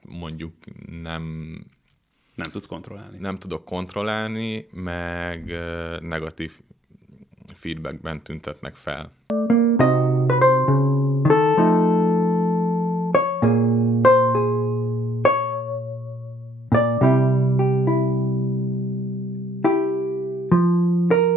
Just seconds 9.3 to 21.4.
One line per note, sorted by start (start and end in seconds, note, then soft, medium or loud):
9.30 9.49 A3 soft
9.30 9.76 D4 soft
9.30 9.77 F4 soft
9.30 9.80 D5 medium
9.50 9.79 A#3 medium
9.79 10.67 C3 medium
9.79 11.55 C4 soft
9.79 11.55 D#4 soft
9.79 11.56 F#4 soft
9.79 10.29 D#5 medium
10.30 10.39 B4 medium
10.41 11.29 C5 medium
10.68 11.28 C#3 soft
11.25 11.57 D#3 soft
11.30 13.14 A4 medium
11.57 13.39 F3 medium
11.57 13.39 A3 soft
11.57 13.40 D#4 soft
13.15 14.04 C#5 medium
13.42 16.71 A#2 medium
13.42 16.98 A#3 soft
13.42 14.34 G#4 soft
14.05 15.25 C5 medium
14.35 16.99 G#4 soft
15.25 16.73 C#5 medium
16.72 17.01 A#2 medium
16.72 19.34 D5 medium
17.01 20.47 C3 medium
17.01 20.51 G3 soft
17.01 17.87 E4 soft
17.01 17.58 G4 soft
17.59 19.63 G4 soft
17.87 19.64 E4 soft
19.64 20.55 E4 soft
19.64 20.49 G4 soft
20.52 21.36 F3 medium
21.11 21.36 A#4 medium